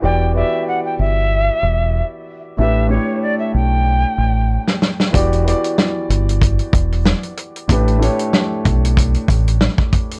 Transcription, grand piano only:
X:1
M:4/4
L:1/8
Q:"Swing 16ths" 1/4=94
K:Edor
V:1 name="Grand piano"
[E,B,FGd] [E,B,FGd]3 z4 | [A,,A,DGB] [A,,A,DGc]3 z4 | [E,B,FGd] [E,B,FGd]3 z4 | [A,,A,DGB] [A,,A,DGc]3 z4 |]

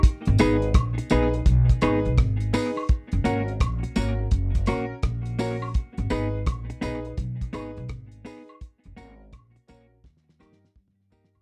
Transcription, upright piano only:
X:1
M:4/4
L:1/16
Q:"Swing 16ths" 1/4=84
K:G#m
V:1 name="Upright piano"
z2 [DGB] z3 [DGB] [GB] z2 [DGB] z3 [DGB] z | z2 [CFA] z3 [CFA] [FA] z2 [CFA] z3 [CFA] z | z2 [DGB] z3 [DGB] [GB] z2 [DGB] z3 [DGB] z | z2 [CFA] z3 [CFA] [FA] z2 [D=GA] z3 [DGA] z |]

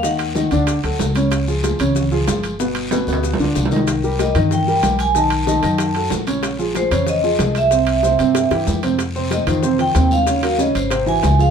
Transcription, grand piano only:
X:1
M:4/4
L:1/8
Q:1/4=188
K:Fm
V:1 name="Grand piano"
[E,Ee]2 [E,Ee] [=D,=D=d]2 [^F,^F=A]2 [_D,_D_d]- | [D,Dd] [F,FA] [F,FA] [D,Dd]2 [F,FA] [F,FA]2 | [=B,,=B,=B]2 [B,,B,B] [B,,B,B]2 [=D,=DF]2 [E,Ee]- | [E,Ee] [G,GB] [G,GB] [E,Ee]2 [G,GB] [G,GB]2 |
[^D,^D^d]2 [D,Dd] [D,Dd]2 [^F,^F=A]2 [^C,^C^c]- | [^C,^C^c] [F,FA] [F,FA] [D,Dd]2 [F,FA] [F,FA]2 | [C,Cc]2 [C,Cc] [C,Cc]2 [=E,=EG]2 [C,Cc] | z [C,Cc]2 [E,EF] [C,Cc] [E,EF] [C,Cc]2 |
[D,Dd] [_G,_GB] [D,Dd]2 [C,Cc] [=E,=EG]2 [F,FA] |]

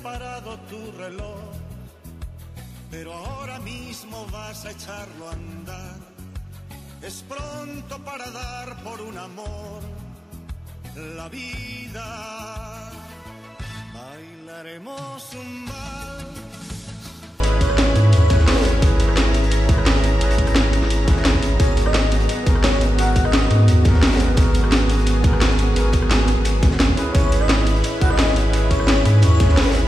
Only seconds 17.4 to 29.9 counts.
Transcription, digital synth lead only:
X:1
M:4/4
L:1/16
Q:1/4=173
K:C#dor
V:1 name="Digital synth lead"
z2 c4 z2 c6 z2 | z16 | z16 | c2 z d2 z6 z c c z2 |
f2 z d4 z8 z | z16 | z16 | c2 z d2 z4 z f d2 z3 |
z2 c4 z2 c6 z2 |]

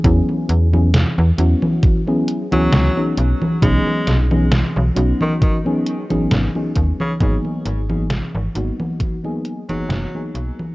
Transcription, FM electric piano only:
X:1
M:4/4
L:1/16
Q:"Swing 16ths" 1/4=67
K:B
V:1 name="FM electric piano"
[F,B,CEG]3 [F,B,CEG] z2 [F,B,CEF]3 [F,B,CEG]2 [F,B,CEG]2 [F,B,CDG]3 | [F,B,CDG]3 [F,B,CDG] z2 [F,B,CDF]3 [F,B,CDG]2 [F,B,CDG]2 [F,B,CDG]3 | [F,A,B,DG]3 [F,A,B,DG] z2 [F,A,B,DF]3 [F,A,B,DG]2 [F,A,B,DG]2 [F,A,B,DG]3 |]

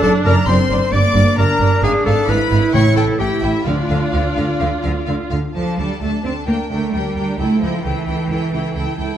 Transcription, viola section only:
X:1
M:4/4
L:1/8
Q:1/4=131
K:Dm
V:1 name="Viola section"
D2 C2 B,2 D2- | D2 E4 E2 | F6- F z | D D D D D D D D |
E E E E E E E E |]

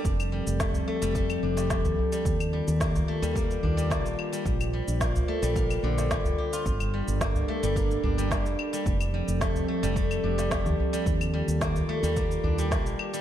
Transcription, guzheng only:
X:1
M:4/4
L:1/16
Q:1/4=109
K:Fmix
V:1 name="Guzheng"
z2 G,2 A, z A, G, A,2 D G, A, z2 G, | z2 G,2 B, z A, G, B,2 D G, B, z2 G, | z2 G,2 B, z A, G, B, z D, G, G, z G F | z2 G,2 B, z A, G, B,2 D G, B, z2 G, |
z2 G,2 A, z A, G, A,2 D G, A, z2 G, | z2 G,2 B, z A, G, B,2 D G, B, z2 G, |]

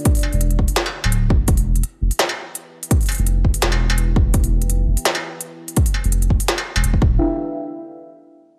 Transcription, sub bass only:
X:1
M:4/4
L:1/16
Q:"Swing 16ths" 1/4=168
K:Ephr
V:1 name="Sub bass" clef=bass
z3 E,,,3 E,,, z4 D,,,3 F,,,2 | E,,,4 z2 F,,, z8 z | z3 F,,,3 F,,, z E,,,8- | E,,,3 F,,,3 F,,, z8 z |
z3 F,,,3 F,,, z4 E,,, E,,,2 D,,,2 | z16 |]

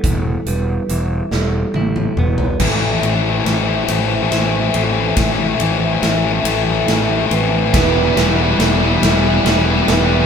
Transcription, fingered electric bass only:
X:1
M:6/8
L:1/8
Q:3/8=47
K:Am
V:1 name="Fingered electric bass" clef=bass
E,,, E,,, E,,, E,,, A,,, E,,, | A,,, A,,, A,,, A,,, A,,, A,,, | A,,, A,,, A,,, A,,, A,,, A,,, | E,,, E,,, E,,, E,,, E,,, E,,, |]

